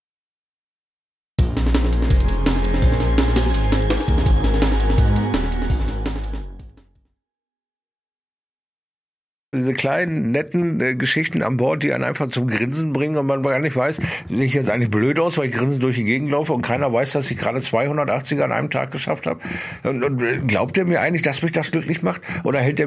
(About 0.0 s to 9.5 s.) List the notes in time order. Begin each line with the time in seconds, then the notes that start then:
1.39 A#1 C#4 G#4 A#4 C5 G#5, kick, ride
1.57 snare, ride
1.66 snare
1.75 snare, ride
1.84 snare
1.93 ride
2.02 snare
2.10 F1, kick, ride
2.20 ride
2.28 ride
2.46 F1, snare, ride
2.56 snare
2.64 ride
2.74 snare
2.82 A#1, kick, open hi-hat
2.92 snare
3.00 snare, ride
3.18 snare, ride
3.28 snare
3.36 snare, ride
3.46 snare
3.54 G#1, ride
3.64 ride
3.72 snare, ride
3.82 ride
3.90 snare, ride
4.00 snare
4.08 D#2, kick, ride
4.18 snare
4.26 G#1 B3 F#4 A#4, kick, ride, shaker
4.44 snare, ride, shaker
4.54 snare
4.62 snare, ride, shaker
4.72 snare
4.79 snare, ride, shaker
4.89 snare, closed hi-hat
4.98 G#2, kick, ride, shaker
5.08 ride
5.16 ride, shaker
5.34 D#1, snare, ride, shaker
5.44 snare
5.52 ride, shaker
5.62 snare
5.69 G#1, kick, open hi-hat, shaker
5.79 snare
5.87 snare, ride, shaker
6.05 snare, ride, shaker
6.16 snare
6.23 ride, shaker
6.33 snare
6.42 F#1, shaker
6.59 G#1, kick, ride, shaker
6.69 ride
6.77 F#1, snare, ride, shaker
6.95 kick, ride, shaker
7.05 snare